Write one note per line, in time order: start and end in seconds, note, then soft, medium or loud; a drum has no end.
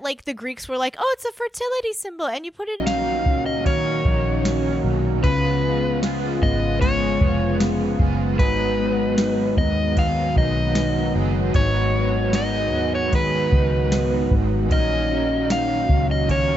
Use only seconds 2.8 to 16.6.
2.80 3.26 A#1 loud
2.80 3.63 A#2 medium
2.80 5.24 A#2 medium
2.80 3.65 D#3 medium
2.80 5.20 D#3 medium
2.80 3.66 F#3 medium
2.80 4.84 F#3 medium
2.80 5.20 F#3 medium
2.80 5.20 A#3 medium
2.80 3.26 C#4 medium
2.80 3.67 C#4 medium
2.80 5.20 C#4 medium
2.80 3.67 D#4 medium
2.80 5.20 F#4 medium
2.80 3.67 A#4 medium
2.87 4.04 D#4 medium
2.87 3.46 F5 loud
2.87 snare loud
2.87 ride medium
2.87 tambourine medium
3.26 4.01 C#2 loud
3.26 4.44 C#4 medium
3.26 kick medium
3.46 3.66 D#5 medium
3.64 5.23 A#2 medium
3.64 5.23 D#3 medium
3.64 5.23 F#3 loud
3.64 5.24 C#4 medium
3.64 4.80 C#5 medium
3.64 kick medium
3.64 ride medium
3.69 5.25 D#4 medium
3.69 5.25 A#4 loud
4.05 4.80 A#1 loud
4.05 5.23 D#4 medium
4.05 kick loud
4.45 5.62 C#4 medium
4.45 snare loud
4.45 ride medium
4.45 tambourine medium
4.84 5.24 B1 medium
4.84 5.32 F#3 medium
5.23 6.38 C#2 loud
5.23 6.02 C#3 medium
5.23 8.39 C#3 medium
5.23 8.36 C#3 medium
5.23 8.36 F3 medium
5.23 6.01 G#3 medium
5.23 14.67 G#3 medium
5.23 14.67 B3 medium
5.23 6.02 B3 medium
5.23 6.01 F4 medium
5.23 8.37 F4 medium
5.23 6.03 F4 medium
5.23 6.04 G#4 loud
5.23 5.99 B4 loud
5.23 kick loud
5.23 ride medium
5.63 6.42 B3 medium
6.02 6.81 G#3 medium
6.02 6.81 B3 medium
6.02 7.20 F4 medium
6.02 6.81 F4 medium
6.02 6.82 G#4 medium
6.02 snare loud
6.02 ride medium
6.02 tambourine medium
6.42 7.17 G#1 loud
6.42 7.60 B3 medium
6.42 6.81 D#5 loud
6.42 kick medium
6.80 7.99 C#3 medium
6.80 8.40 G#3 medium
6.80 8.00 G#3 medium
6.80 8.02 B3 loud
6.80 8.00 F4 medium
6.80 7.99 G#4 loud
6.80 7.56 C#5 loud
6.80 kick medium
6.80 ride medium
7.21 7.96 F1 medium
7.21 8.39 F4 medium
7.21 kick loud
7.60 8.79 B3 medium
7.60 snare loud
7.60 ride medium
7.60 tambourine medium
7.99 8.40 F#1 loud
7.99 11.15 G#3 medium
7.99 8.40 B3 soft
7.99 8.40 F4 soft
7.99 8.39 G#4 medium
7.99 kick loud
8.38 9.54 G#1 loud
8.38 9.95 G#2 medium
8.38 11.54 G#2 loud
8.38 16.57 D#3 medium
8.38 9.96 D#3 medium
8.38 14.67 F#3 medium
8.38 9.97 F#3 medium
8.38 9.96 B3 medium
8.38 9.18 D#4 medium
8.38 9.97 D#4 medium
8.38 16.57 F#4 medium
8.38 9.58 B4 medium
8.38 kick loud
8.38 ride medium
8.43 9.97 G#4 medium
8.80 9.57 B3 medium
9.18 10.37 D#4 medium
9.18 snare loud
9.18 ride medium
9.18 tambourine medium
9.57 10.32 D#2 medium
9.57 10.76 B3 medium
9.57 9.99 D#5 loud
9.57 kick loud
9.96 11.15 G#2 medium
9.96 11.54 D#3 medium
9.96 13.13 D#3 medium
9.96 11.17 F#3 medium
9.96 11.16 B3 medium
9.96 11.15 D#4 loud
9.96 11.14 G#4 loud
9.96 10.37 F5 loud
9.96 kick medium
9.96 ride medium
10.36 11.11 B1 loud
10.36 11.55 D#4 medium
10.36 11.12 D#5 loud
10.36 kick loud
10.75 11.94 B3 medium
10.75 snare loud
10.75 ride medium
10.75 tambourine medium
11.15 11.53 F#1 loud
11.15 14.32 F#3 medium
11.15 11.54 F#3 soft
11.15 11.54 B3 soft
11.15 11.54 D#4 soft
11.15 11.55 G#4 medium
11.54 12.73 G#1 loud
11.54 12.33 G#2 medium
11.54 14.71 G#2 loud
11.54 13.12 D#3 medium
11.54 12.32 F#3 medium
11.54 12.32 B3 medium
11.54 12.34 D#4 medium
11.54 12.34 G#4 medium
11.54 12.35 C#5 loud
11.54 kick loud
11.54 ride medium
11.95 12.73 B3 medium
12.32 13.12 F#3 medium
12.32 13.12 B3 medium
12.32 13.53 D#4 medium
12.32 13.14 D#4 medium
12.32 13.14 G#4 medium
12.32 12.95 D#5 loud
12.32 snare loud
12.32 ride medium
12.32 tambourine medium
12.73 13.48 D#2 loud
12.73 13.92 B3 medium
12.95 13.13 C#5 medium
13.11 14.68 G#2 medium
13.11 14.70 D#3 medium
13.11 15.15 D#3 medium
13.11 14.71 F#3 medium
13.11 14.71 B3 loud
13.11 14.72 D#4 medium
13.11 kick medium
13.11 ride medium
13.15 14.72 G#4 loud
13.15 14.33 B4 medium
13.52 14.27 C#2 loud
13.52 14.72 D#4 medium
13.52 kick loud
13.92 14.79 B3 medium
13.92 snare loud
13.92 ride medium
13.92 tambourine medium
14.31 14.71 G#1 loud
14.31 16.57 F#3 medium
14.31 kick loud
14.69 15.85 A#1 loud
14.69 16.27 A#2 medium
14.69 16.57 A#2 medium
14.69 16.27 D#3 medium
14.69 16.57 F#3 medium
14.69 16.28 F#3 medium
14.69 16.57 A#3 medium
14.69 16.57 C#4 medium
14.69 16.29 C#4 loud
14.69 15.50 D#4 medium
14.69 15.52 D#5 loud
14.69 kick loud
14.69 ride medium
14.73 16.29 D#4 medium
14.73 16.29 A#4 loud
15.12 15.89 C#4 medium
15.50 16.57 D#4 medium
15.50 16.06 F5 loud
15.50 snare loud
15.50 ride medium
15.50 tambourine medium
15.89 16.57 C#2 medium
15.89 16.57 C#4 medium
15.89 kick loud
16.11 16.30 D#5 medium
16.28 16.57 A#2 medium
16.28 16.57 D#3 medium
16.28 16.57 F#3 medium
16.28 16.57 C#4 medium
16.28 16.57 D#4 medium
16.28 16.57 A#4 loud
16.28 16.57 C#5 medium
16.28 kick medium
16.28 ride medium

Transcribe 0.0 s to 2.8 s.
like the Greeks were like, "Oh, it's a fertility symbol and you put it